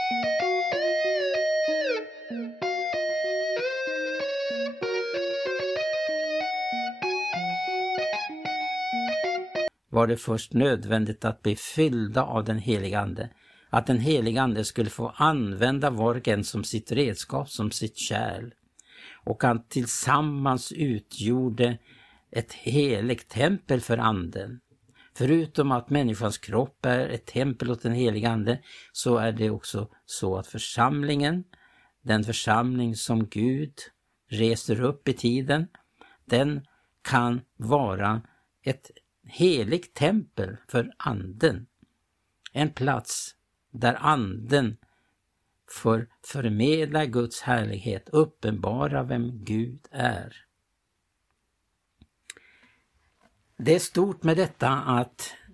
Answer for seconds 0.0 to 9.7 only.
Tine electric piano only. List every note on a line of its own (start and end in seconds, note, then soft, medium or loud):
0.11 0.27 A#3 medium
0.42 0.59 F#4 loud
0.73 0.90 F4 medium
1.05 1.38 F#4 medium
1.68 2.01 D#4 medium
2.30 2.47 A#3 medium
2.62 2.79 F#4 medium
2.94 3.10 F4 medium
3.24 3.58 F#4 medium
3.87 4.21 D#4 medium
4.50 4.67 A#3 medium
4.81 4.98 F#4 medium
5.13 5.30 F4 medium
5.45 5.79 F#4 medium
6.08 6.42 D#4 medium
6.72 6.89 A#3 medium
7.03 7.20 F#4 medium
7.36 7.52 F3 medium
7.67 8.00 F#4 medium
8.29 8.62 D#4 medium
8.92 9.09 A#3 medium
9.23 9.40 F#4 medium
9.56 9.68 F4 medium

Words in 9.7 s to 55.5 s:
var det först nödvändigt att bli fyllda av den heliga Ande. Att den heliga Ande skulle få använda var och en som sitt redskap, som sitt kärl. Och att tillsammans utgjorde ett heligt tempel för Anden. Förutom att människans kropp är ett tempel åt den heliga Ande så är det också så att församlingen, den församling som Gud reser upp i tiden, den kan vara ett heligt tempel för anden. En plats där anden får förmedla Guds härlighet, uppenbara vem Gud är. Det är stort med detta att